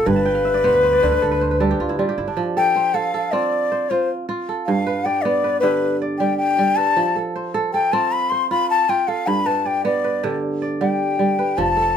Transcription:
Already playing: C4 F4 A4 C5
0.06 G1 G2 B4
0.16 A5
0.26 G5
0.35 F5
0.45 E5
0.54 D5
0.64 D2 B3 C5
0.74 B4
0.83 C5
0.93 D5
1.03 D2 D3 C5
1.12 B4
1.22 D2 A4
1.31 B4
1.41 C5
1.51 B4
1.60 G3 A4
1.71 G4
1.80 D2 F4
1.89 E4
1.99 G3 F4
2.09 G4
2.18 G1 E4
2.28 D4
2.37 F3
2.57 A4 G5
2.76 C5
2.94 A4 F5
3.14 A4
3.32 C4 F4 D5
3.72 C5
3.90 F4 C5
4.29 F4
4.49 A4
4.66 G2 F5
4.87 B4
5.05 D5 G5
5.22 B3 D5
5.44 B4
5.60 D3 G4 B4
6.02 D5
6.18 G3 G5
6.38 G5
6.58 G3
6.76 B4 A5
6.96 F3
7.16 A4
7.36 C5
7.54 A4
7.73 A4 G5
7.93 C4 F4 A5
8.12 B5
8.30 C5 C6
8.51 F4 B5
8.70 A5
8.89 F4 G5
9.08 A4 F5
9.27 G2 B5
9.46 B4 A5
9.65 D5 G5
9.85 B3 D5
10.04 B4
10.23 D3 G4
10.62 D5
10.81 G3 G5
11.19 G3
11.39 B4
11.58 F1 F3 A5
11.77 A4

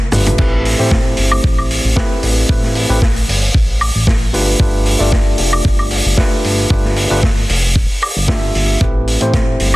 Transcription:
0.12 G1 A3 D4 F4 G4 B4, mid tom, open hi-hat, shaker
0.26 closed hi-hat, mid tom, shaker
0.38 A1 A3 C4 E4 G4 B4, kick, crash
0.65 open hi-hat
0.78 A1 A3 C4 E4 G4 C5
0.91 kick, snare
1.17 G1, open hi-hat
1.32 high woodblock
1.44 A1, kick
1.58 high woodblock
1.70 open hi-hat
1.84 A1
1.96 A3 C4 E4 G4 B4, kick, snare
2.23 A1, open hi-hat
2.49 A1 A3 C4 E4 G4 B4, kick
2.63 snare
2.75 open hi-hat
2.89 A1 A3 C4 E4 G4 B4
3.02 kick, snare
3.16 open hi-hat
3.28 G1, open hi-hat
3.54 A1, kick
3.81 open hi-hat, high woodblock
3.95 A1
4.07 kick, snare
4.33 G1 A3 D4 F4 G4 B4, open hi-hat
4.59 G1 A3 D4 F4 G4 B4, kick
4.85 open hi-hat
4.99 G1 A3 D4 F4 G4 D5
5.12 kick, snare
5.38 F1, open hi-hat
5.53 high woodblock
5.65 G1, kick
5.79 high woodblock
5.90 open hi-hat
6.06 G1
6.17 A3 D4 F4 G4 B4, kick, snare
6.44 G1, open hi-hat
6.70 G1 A3 D4 F4 G4 B4, kick
6.85 snare
6.96 open hi-hat
7.10 G1 A3 D4 F4 G4 B4
7.23 kick, snare
7.37 open hi-hat
7.49 F1, open hi-hat
7.76 D1, kick
8.02 open hi-hat, high woodblock
8.16 G1
8.28 A3 D4 F4 G4 E5, kick, snare
8.55 G1, open hi-hat
8.80 A1 A3 C4 E4 G4 B4, kick, closed hi-hat
9.07 open hi-hat
9.20 A1 A3 C4 E4 G4 C5, closed hi-hat
9.34 kick, snare, closed hi-hat
9.60 G1, open hi-hat

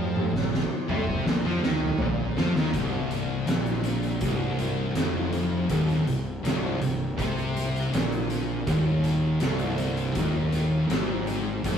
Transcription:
Already playing: F2 F3
0.16 high tom
0.32 A#1 A#2, snare
0.54 snare
0.88 C2 C3, mid tom
1.07 kick
1.25 A#1 A#2, snare
1.44 F2 F3
1.62 D#2 D#3, snare
1.80 mid tom
1.98 A#1 A#2, floor tom
2.37 F2 F3, snare
2.55 D#2 D#3, snare
2.74 C1 C2, kick, closed hi-hat
3.11 closed hi-hat
3.47 A#1 A#2, snare, closed hi-hat
3.66 closed hi-hat
3.84 closed hi-hat
4.03 closed hi-hat
4.21 C1 C2, kick, closed hi-hat
4.59 closed hi-hat
4.94 F1 F2, snare, closed hi-hat
5.33 closed hi-hat
5.70 D#1 D#2, kick, closed hi-hat
5.89 snare, closed hi-hat
6.06 C1 C2, closed hi-hat
6.43 C1 C2, snare, closed hi-hat
6.80 C1 C2, closed hi-hat
7.17 C2 C3, kick, closed hi-hat
7.38 closed hi-hat
7.57 closed hi-hat
7.76 closed hi-hat
7.92 A#1 A#2, snare, closed hi-hat
8.12 closed hi-hat
8.30 closed hi-hat
8.67 D#1 D#2, kick, closed hi-hat
9.04 closed hi-hat
9.40 C1 C2, snare, closed hi-hat
9.59 closed hi-hat
9.78 closed hi-hat
9.97 closed hi-hat
10.15 D#1 D#2, kick, closed hi-hat
10.52 closed hi-hat
10.90 G#1 G#2, snare, closed hi-hat
11.27 closed hi-hat
11.64 F1 F2, kick, closed hi-hat

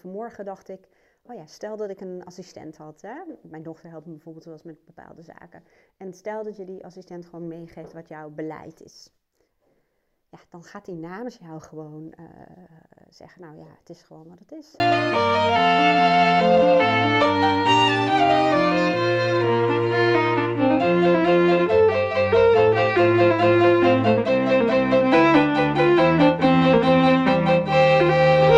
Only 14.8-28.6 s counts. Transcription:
Already playing: A#2 D4 F4 F5
14.92 D#5
15.13 G2 A#3 A#4 D5
15.35 D#5
15.54 F2 C4 A4 F5
15.78 D4
15.97 C4 A4
16.40 A3 C5
16.61 D4
16.79 A2 C4 A4
17.03 D4
17.21 G2 A#4 D5
17.42 G5
17.66 A#2 D4 G4 A#5
17.88 A5
18.08 C3 D#4 G4 G5
18.20 F5
18.30 D#5
18.52 F2 F4 D5
18.74 C5
18.95 A#2 F4 C5
19.00 F4
19.41 A#4
19.46 A#3
19.69 D4
19.92 F4
20.14 D#4
20.37 D4
20.57 C4 D4
20.70 D#4
20.80 F2 F4 C5 F5
21.02 C5 F5
21.14 E4
21.24 F2 F4 C5 F5
21.48 C5 F5
21.59 F4
21.68 G2 A4 C5 E5
21.88 G4 E5
21.94 C5
22.11 G2 E5
22.15 C5
22.32 A#4 C5 E5
22.54 A2 A4 C5 F5
22.75 G4 C5 F5
22.96 A2 F4 C5 F5
23.18 C5 F5
23.30 E4
23.39 A2 F4 C5 F5
23.60 C5 F5
23.82 A2 C4 C5 F5
24.04 A3 C5 F5
24.17 A#3
24.25 C2 C4 C5 E5
24.46 C5 E5
24.60 A#3
24.68 C2 C4 C5 E5
24.91 C5 E5
25.03 C4
25.12 D2 E4 B4 G5
25.34 D4 B4 G5
25.55 D2 B4 G5
25.76 F4 B4 G5
25.97 E2 E4 C5 G5
26.19 D4 C5 G5
26.40 E2 C4 C5 G5
26.62 C5 G5
26.73 A#3
26.82 E2 C4 C5 G5
27.03 C5 G5
27.25 E2 G3 C5 G5
27.46 C5 G5
27.67 D#2 G4 C5 G5
28.00 F4
28.09 G4 C5 G5
28.41 G4
28.52 A#4

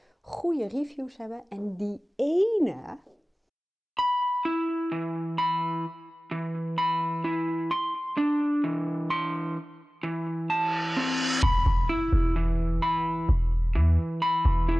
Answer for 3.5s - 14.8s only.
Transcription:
3.99 B5
4.45 E4
4.92 E3
5.38 B5
6.31 E3
6.78 B5
7.24 E4
7.71 C6
8.17 D4
8.64 E3
9.10 C6
10.03 E3
10.50 A5, reverse cymbal
10.96 C4
11.43 E1 B5, impact
11.66 E1
11.89 E4
12.13 E1
12.36 E3
12.82 B5
13.29 E1
13.75 E2 E3
14.22 B5
14.45 E1
14.68 E4

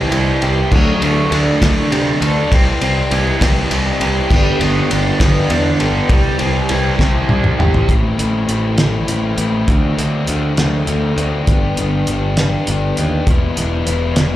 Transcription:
Already playing: C3 E3 G3 C4 E4 G4
0.11 C2 E4, ride
0.41 C2 G3 E4 G4, ride
0.71 D2 D3 F#3 A3 D4 F#4, kick, crash
0.99 D2 A3 D4 F#4, ride
1.29 D2 F#3 A3 D4 F#4, ride
1.61 D2 D3 F#3 A3 D4 F#4, kick, snare, ride
1.92 C3 D4, ride
2.21 D2 A3 D4 F#4 A4, ride
2.51 C2 C3 E3 G3 C4 E4 G4, kick, ride
2.81 C2 G3 C4 E4 G4, ride
3.11 C2 E3 G3 E4 G4, ride
3.40 C2 C3 E3 G3 C4 E4 G4, kick, snare, ride
3.70 C2 E4, ride
4.00 C2 G3 E4 G4, ride
4.30 G1 G2 D3 G3 B3 D4 G4, kick, crash
4.59 G1 G3 B3 D4 G4, ride
4.89 G1 G3 B3 D4 G4, ride
5.19 G1 G2 D3 G3 B3 D4 G4, kick, snare, ride
5.50 E2 D4, ride
5.80 G1 G3 B3 D4 G4 A4, ride
6.09 C2 C3 G3 C4 E4 G4, kick, ride
6.38 C2 C4 E4 G4, ride
6.69 C2 G3 C4 E4 G4, ride
6.98 C2 C3 G3 C4 E4 G4, kick, snare
7.29 C2 E4, high tom
7.44 mid tom
7.58 G#1 C4 E4 G4, mid tom
7.74 floor tom
7.88 A1 A2 E3 A3 C4 E4, kick, closed hi-hat
8.18 A1 A2 E3 A3 C4 E4, closed hi-hat
8.48 A1 A2 E3 A3 C4 E4, closed hi-hat
8.77 A2 E3 A3 C4 E4, snare, closed hi-hat
9.07 A1 A2 E3 A3 C4 E4, closed hi-hat
9.37 A1 A2 E3 A3 C4 E4, closed hi-hat
9.67 D2 D3 A3 C4 F#4, kick, closed hi-hat
9.97 D2 D3 A3 C4 F#4, closed hi-hat
10.27 D2 D3 A3 C4 F#4, closed hi-hat
10.57 D2 D3 A3 C4 F#4, snare, closed hi-hat
10.87 D2 D3 A3 C4 F#4, closed hi-hat
11.17 D2 D3 A3 C4 F#4, closed hi-hat
11.47 G1 G2 D3 G3 B3 D4 G4, kick, closed hi-hat
11.77 G1 G2 D3 G3 B3 D4 G4, closed hi-hat
12.07 G1 G2 D3 G3 B3 D4 G4, closed hi-hat
12.37 G2 D3 G3 B3 D4 G4, snare, closed hi-hat
12.67 G1 G2 D3 G3 B3 D4 G4, closed hi-hat
12.97 D#2 G2 D3 G3 B3 D4 G4, closed hi-hat
13.27 E1 E2 B2 E3 G3 B3 E4, kick, closed hi-hat
13.56 E1 E2 B2 E3 G3 B3 E4, closed hi-hat
13.86 E1 E2 B2 E3 G3 B3 E4, closed hi-hat
14.16 E1 E2 B2 E3 G3 B3 E4, snare, closed hi-hat

